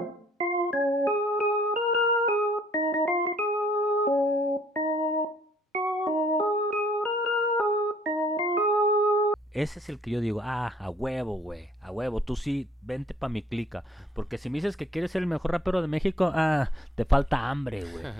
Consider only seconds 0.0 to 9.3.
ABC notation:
X:1
M:4/4
L:1/8
Q:"Swing" 1/4=180
K:Abmix
V:1 name="Tonewheel organ"
z2 F2 D2 A2 | A2 B B2 A2 z | E E F F A4 | D3 z E3 z |
z2 G2 E2 A2 | A2 B B2 A2 z | E2 F A4- A |]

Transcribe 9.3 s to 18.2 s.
ese es el que yo digo, ah, a huevo, güey, a huevo, tú sí, vente pa' mi clica. Porque si me dices que quieres ser el mejor rapero de México, ah, te falta hambre, güey,